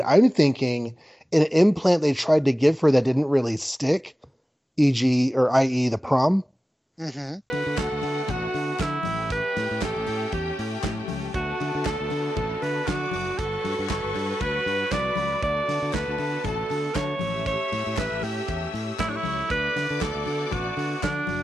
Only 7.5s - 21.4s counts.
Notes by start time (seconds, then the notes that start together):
Already playing: D3 A3 B3 F#4 B4 F#5
7.52 D3, open hi-hat, muted conga
7.67 D3
7.77 D2 A4, kick, snare, clap, closed hi-hat, high conga
7.92 D2
8.02 D3, open hi-hat, muted conga
8.28 A1 F#4, kick, closed hi-hat, muted conga, low conga
8.54 D3, open hi-hat, muted conga
8.79 D3 E4, kick, snare, clap, closed hi-hat, high conga
8.81 clap
9.03 A1 A3 C#4 G4 G5, open hi-hat, high conga
9.30 B4, kick, closed hi-hat
9.56 A2, snare, open hi-hat, muted conga
9.71 A2
9.81 A1 A4, kick, snare, clap, closed hi-hat, high conga
9.83 clap
9.96 A1
10.07 A2, open hi-hat, muted conga
10.32 E2 G4, kick, closed hi-hat, muted conga
10.59 A2, open hi-hat
10.83 A2, kick, snare, clap, closed hi-hat, high conga
10.85 clap
11.08 C#2, open hi-hat, high conga
11.34 D2 D3 B3 F#4 A4 A5, kick, closed hi-hat
11.60 D3, open hi-hat, muted conga
11.75 D3
11.85 D2 A4, kick, snare, clap, closed hi-hat, high conga
11.87 clap
12.00 D2
12.10 D3, open hi-hat, muted conga
12.37 A1 A4, kick, closed hi-hat, muted conga, low conga
12.62 D3 B4, open hi-hat, muted conga
12.87 D3 F#4 D5 D6, kick, snare, clap, closed hi-hat, high conga
12.89 clap
13.11 F#1, open hi-hat, high conga
13.38 G1 G3 A4 B4 C#5 C#6, kick, closed hi-hat
13.64 G2, open hi-hat, muted conga
13.79 G2
13.89 G1 A4, kick, snare, clap, closed hi-hat, high conga
13.91 clap
14.04 G1
14.14 G2, open hi-hat, muted conga
14.41 D2 B4, kick, closed hi-hat, muted conga
14.66 G2, open hi-hat, muted conga
14.91 C2 B4 D5 B5, kick, snare, clap, closed hi-hat, high conga
14.93 clap
15.16 C#2, open hi-hat, high conga
15.42 D2 D3 A3 B3 A4 D5 A5, kick, closed hi-hat
15.68 D3, snare, open hi-hat, muted conga
15.82 D3
15.93 D2 B4, kick, snare, clap, closed hi-hat, high conga
15.95 clap
16.08 D2
16.18 D3, open hi-hat, muted conga
16.44 A1 A4, kick, closed hi-hat, muted conga, low conga
16.70 D3, open hi-hat, muted conga
16.95 D3 C#5, kick, snare, clap, closed hi-hat, high conga
16.97 clap
17.19 A1 C#4 G4 E5 E6, open hi-hat, high conga
17.46 C#5, kick, closed hi-hat
17.72 A2, open hi-hat, muted conga
17.86 A2
17.97 A1 B4, kick, snare, clap, closed hi-hat, high conga
17.99 clap
18.12 A1
18.22 A2 G4, open hi-hat, muted conga
18.48 E2, kick, closed hi-hat, muted conga
18.74 A2, open hi-hat, muted conga
18.99 A2 E4 C#5 C#6, kick, snare, clap, closed hi-hat, high conga
19.01 clap
19.09 D4
19.16 E4
19.23 C#2, open hi-hat, high conga
19.49 D2 D3 B3 F#4 B4 D5 D6, kick, closed hi-hat
19.76 D3, snare, open hi-hat, muted conga
19.90 D3
20.01 D2 A4, kick, snare, clap, closed hi-hat, high conga
20.03 clap
20.15 D2
20.26 D3, open hi-hat, muted conga
20.51 A1 F#4, kick, closed hi-hat, muted conga, low conga
20.77 D3, open hi-hat, muted conga
21.03 D3 D4, kick, snare, clap, closed hi-hat, high conga
21.05 clap
21.27 F#1, open hi-hat, high conga